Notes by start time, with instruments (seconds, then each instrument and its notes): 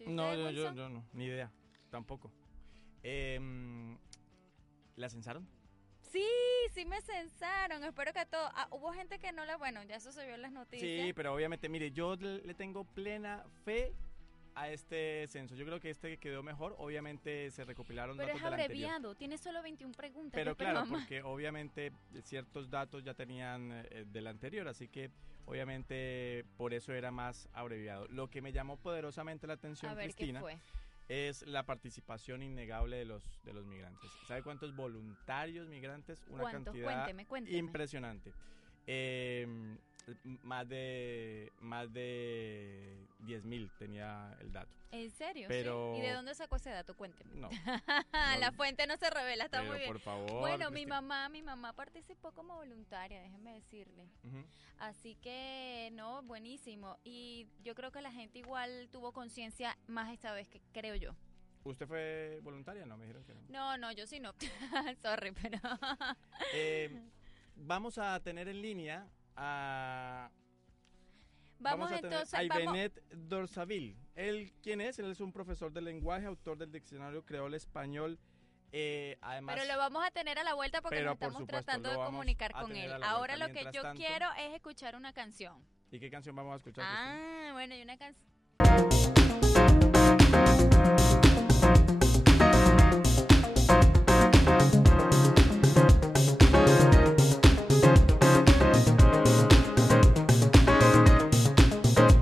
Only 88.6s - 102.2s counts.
Already playing: analog synth lead A#4
88.64 fingered electric bass D#2, synth arpeggio sound C3, grand piano F#3 D#4 F4 F5, kick, closed hi-hat, cabasa
88.77 synth arpeggio sound F3, closed hi-hat, cabasa
88.91 fingered electric bass A#1, synth arpeggio sound C3, open hi-hat
89.03 synth arpeggio sound C3, muted fingered electric bass stroke, closed hi-hat, cabasa
89.16 fingered electric bass D#2, synth arpeggio sound C3, kick, snare, closed hi-hat, cabasa
89.30 synth arpeggio sound A#3, cabasa
89.42 fingered electric bass A#1, synth arpeggio sound C3, analog synth lead G#4, open hi-hat
89.55 fingered electric bass A#1, synth arpeggio sound F3, grand piano F#3 D#4 F4 C5, closed hi-hat, cabasa
89.68 fingered electric bass D#2, synth arpeggio sound C3, analog synth lead D#4, kick, closed hi-hat, cabasa
89.81 synth arpeggio sound F3, kick, closed hi-hat, cabasa
89.94 fingered electric bass A#1, synth arpeggio sound C3, grand piano F#3 D#4 F4 C5, analog synth lead D#4, cross-stick, open hi-hat
90.07 synth arpeggio sound C3, muted fingered electric bass stroke, closed hi-hat, cabasa
90.20 fingered electric bass D#2, synth arpeggio sound C3, kick, snare, closed hi-hat, cabasa
90.33 grand piano F#3 D#4 F4 C5, synth arpeggio sound A#3, analog synth lead C4, cross-stick, cabasa
90.46 fingered electric bass A#1, synth arpeggio sound C3, open hi-hat
90.59 fingered electric bass A#1, synth arpeggio sound F3, closed hi-hat, cabasa
90.71 fingered electric bass D#2, synth arpeggio sound C3, grand piano F#3 D#4 F4 C5, kick, closed hi-hat, cabasa
90.85 synth arpeggio sound F3, cabasa
90.98 fingered electric bass A#1, synth arpeggio sound C3, open hi-hat
91.10 synth arpeggio sound C3, closed hi-hat, cabasa
91.23 fingered electric bass D#2, synth arpeggio sound C3, kick, snare, closed hi-hat, cabasa
91.37 synth arpeggio sound A#3, cabasa
91.49 fingered electric bass A#1, synth arpeggio sound C3, cross-stick, open hi-hat
91.62 fingered electric bass A#1, synth arpeggio sound F3, grand piano F#3 D#4 F4 C5, closed hi-hat, cabasa
91.75 fingered electric bass D#2, synth arpeggio sound C3, kick, closed hi-hat, cabasa
91.88 synth arpeggio sound F3, closed hi-hat, cabasa
92.01 fingered electric bass A#1, synth arpeggio sound C3, cross-stick, open hi-hat
92.14 synth arpeggio sound C3, closed hi-hat, cabasa
92.27 fingered electric bass D#2, synth arpeggio sound C3, kick, snare, closed hi-hat, cabasa
92.39 grand piano F#3 D#4 F4 D#5, synth arpeggio sound A#3, cross-stick, cabasa
92.52 fingered electric bass A#1, synth arpeggio sound C3, grand piano F#3 D#4 F4 C5, open hi-hat
92.66 fingered electric bass A#1, synth arpeggio sound F3, closed hi-hat, cabasa
92.78 fingered electric bass D#2, synth arpeggio sound C3, grand piano F#3 D#4 F4 F5, kick, closed hi-hat, cabasa
92.92 synth arpeggio sound F3, closed hi-hat, cabasa
93.04 fingered electric bass A#1, synth arpeggio sound C3, open hi-hat
93.18 synth arpeggio sound C3, muted fingered electric bass stroke, closed hi-hat, cabasa
93.30 fingered electric bass D#2, synth arpeggio sound C3, kick, snare, closed hi-hat, cabasa
93.43 synth arpeggio sound A#3, cabasa
93.56 fingered electric bass A#1, synth arpeggio sound C3, open hi-hat
93.69 fingered electric bass A#1, synth arpeggio sound F3, grand piano F#3 D#4 F4 C5, closed hi-hat, cabasa
93.82 fingered electric bass D#2, synth arpeggio sound C3, kick, closed hi-hat, cabasa
93.95 synth arpeggio sound F3, kick, closed hi-hat, cabasa
94.07 fingered electric bass A#1, synth arpeggio sound C3, grand piano F#3 D#4 F4 C5, cross-stick, open hi-hat
94.21 synth arpeggio sound A#3, muted fingered electric bass stroke, closed hi-hat, cabasa
94.34 fingered electric bass D#2, synth arpeggio sound F#3, kick, snare, closed hi-hat, cabasa
94.46 synth arpeggio sound C3, grand piano F#3 D#4 F4 C5, cross-stick, cabasa
94.60 synth arpeggio sound C#3, fingered electric bass C#3, open hi-hat
94.73 fingered electric bass C#3, synth arpeggio sound G#3, closed hi-hat, cabasa
94.85 fingered electric bass C#2, synth arpeggio sound C3, grand piano F3 C#4 D#4 C5, kick, closed hi-hat, cabasa
94.99 synth arpeggio sound D#3, cabasa
95.11 synth arpeggio sound C3, fingered electric bass C#3, open hi-hat
95.24 synth arpeggio sound C#3, closed hi-hat, cabasa
95.37 fingered electric bass C#2, synth arpeggio sound C3, kick, snare, closed hi-hat, cabasa
95.50 synth arpeggio sound G#3, cabasa
95.63 synth arpeggio sound C3, fingered electric bass C#3, cross-stick, open hi-hat
95.76 fingered electric bass C#3, synth arpeggio sound D#3, grand piano F3 C#4 D#4 C5, closed hi-hat, cabasa
95.89 fingered electric bass C#2, synth arpeggio sound C3, kick, closed hi-hat, cabasa
96.02 synth arpeggio sound D#3, closed hi-hat, cabasa
96.15 synth arpeggio sound C3, fingered electric bass C#3, cross-stick, open hi-hat
96.28 synth arpeggio sound C#3, closed hi-hat, cabasa
96.41 fingered electric bass C#2, synth arpeggio sound C3, kick, snare, closed hi-hat, cabasa
96.53 grand piano F3 C#4 D#4 C#5, synth arpeggio sound G#3, analog synth lead G#4, cross-stick, cabasa
96.66 synth arpeggio sound C3, fingered electric bass C#3, grand piano F3 C#4 D#4 C5, analog synth lead G#4, open hi-hat
96.79 fingered electric bass C#3, synth arpeggio sound D#3, analog synth lead A#4, closed hi-hat, cabasa
96.92 fingered electric bass C#2, synth arpeggio sound C3, grand piano F3 C#4 D#4 D#5, kick, closed hi-hat, cabasa
97.05 synth arpeggio sound D#3, closed hi-hat, cabasa
97.18 synth arpeggio sound C3, fingered electric bass C#3, open hi-hat
97.31 synth arpeggio sound C#3, muted fingered electric bass stroke, closed hi-hat, cabasa
97.44 fingered electric bass C#2, synth arpeggio sound C3, kick, snare, closed hi-hat, cabasa
97.57 synth arpeggio sound G#3, cabasa
97.70 synth arpeggio sound C3, fingered electric bass C#3, analog synth lead G#4, open hi-hat
97.82 fingered electric bass C#3, synth arpeggio sound D#3, grand piano F3 C#4 D#4 C5, closed hi-hat, cabasa
97.96 fingered electric bass C#2, synth arpeggio sound C3, kick, closed hi-hat, cabasa
98.09 synth arpeggio sound D#3, kick, closed hi-hat, cabasa
98.21 synth arpeggio sound C3, fingered electric bass C#3, grand piano F3 C#4 D#4 C5, cross-stick, open hi-hat
98.35 synth arpeggio sound C#3, muted fingered electric bass stroke, closed hi-hat, cabasa
98.47 fingered electric bass C#2, synth arpeggio sound C3, analog synth lead C#5, kick, snare, closed hi-hat, cabasa
98.60 grand piano F3 C#4 D#4 C5, synth arpeggio sound G#3, analog synth lead D#5, cross-stick, cabasa
98.73 fingered electric bass A#2, synth arpeggio sound C3, open hi-hat
98.86 fingered electric bass A#2, synth arpeggio sound D#3, closed hi-hat, cabasa
98.98 fingered electric bass A#1, synth arpeggio sound C3, grand piano G#3 C#4 D#4 C5, kick, closed hi-hat, cabasa
99.13 synth arpeggio sound D#3, cabasa
99.25 fingered electric bass A#2, synth arpeggio sound C3, open hi-hat
99.39 synth arpeggio sound C#3, closed hi-hat, cabasa
99.51 fingered electric bass A#1, synth arpeggio sound C3, kick, snare, closed hi-hat, cabasa
99.64 synth arpeggio sound G#3, cabasa
99.77 fingered electric bass A#2, synth arpeggio sound C3, cross-stick, open hi-hat
99.90 fingered electric bass A#2, synth arpeggio sound D#3, grand piano G#3 C#4 D#4 C5, closed hi-hat, cabasa
100.03 fingered electric bass A#1, synth arpeggio sound C3, kick, closed hi-hat, cabasa
100.16 synth arpeggio sound D#3, closed hi-hat, cabasa
100.28 fingered electric bass A#2, synth arpeggio sound C3, cross-stick, open hi-hat
100.42 synth arpeggio sound C#3, closed hi-hat, cabasa
100.54 fingered electric bass A#1, synth arpeggio sound C3, kick, snare, closed hi-hat, cabasa
100.67 grand piano G#3 C#4 D#4 C#5, synth arpeggio sound G#3, cross-stick, cabasa
100.80 fingered electric bass A#2, synth arpeggio sound C3, grand piano G#3 C#4 D#4 C5, open hi-hat
100.94 fingered electric bass A#2, synth arpeggio sound D#3, closed hi-hat, cabasa
101.06 fingered electric bass A#1, synth arpeggio sound C3, grand piano G#3 C#4 D#4 D#5, kick, closed hi-hat, cabasa
101.19 synth arpeggio sound D#3, closed hi-hat, cabasa
101.32 fingered electric bass A#2, synth arpeggio sound C3, open hi-hat
101.45 synth arpeggio sound C#3, muted fingered electric bass stroke, closed hi-hat, cabasa
101.58 fingered electric bass A#1, synth arpeggio sound C3, kick, snare, closed hi-hat, cabasa
101.71 synth arpeggio sound G#3, closed hi-hat, cabasa
101.84 fingered electric bass A#2, synth arpeggio sound C3, open hi-hat
101.96 fingered electric bass A#2, synth arpeggio sound D#3, grand piano G#3 C#4 D#4 C5, closed hi-hat, cabasa
102.09 fingered electric bass A#1, synth arpeggio sound C3, kick, closed hi-hat, cabasa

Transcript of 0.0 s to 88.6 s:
¿Y No, yo, yo, yo no, ni idea, tampoco. Em, ¿La censaron? Sí, sí me censaron. Espero que todo. Ah, hubo gente que no la. Bueno, ya eso se vio en las noticias. Sí, pero obviamente, mire, yo le tengo plena fe a este censo. Yo creo que este quedó mejor. Obviamente se recopilaron Pero datos es abreviado, tiene solo 21 preguntas. Pero ¿qué claro, porque obviamente ciertos datos ya tenían eh, del anterior, así que obviamente por eso era más abreviado. Lo que me llamó poderosamente la atención, A ver, ¿qué Cristina, fue? es la participación innegable de los, de los migrantes. ¿Sabe cuántos voluntarios migrantes? Una ¿Cuántos? cantidad Cuénteme, cuénteme. impresionante. Eh, más de más de 10.000 tenía el dato. ¿En serio? Pero- Sí. ¿Y de dónde sacó ese dato? Cuénteme. No. la fuente no se revela, está Pero, muy bien. por favor, Bueno, mi mamá, mi mamá participó como voluntaria, déjeme decirle. Así que, no, buenísimo. Y yo creo que la gente igual tuvo conciencia más esta vez que creo yo. ¿Usted fue voluntaria? No, me dijeron que no. No, no, yo sí no. Sorry, pero... Eh, vamos a tener en línea a... Vamos, a tener entonces, a vamos... Ibenet Dorsaville. ¿Él quién es? Él es un profesor de lenguaje, autor del diccionario creol español. eh, además, Pero lo vamos a tener a la vuelta porque nos por estamos supuesto, tratando de vamos comunicar a con él. a Ahora vuelta. lo que yo tanto- quiero es escuchar una canción. ¿Y qué canción vamos a escuchar? Cristina? Ah, bueno, y una canción...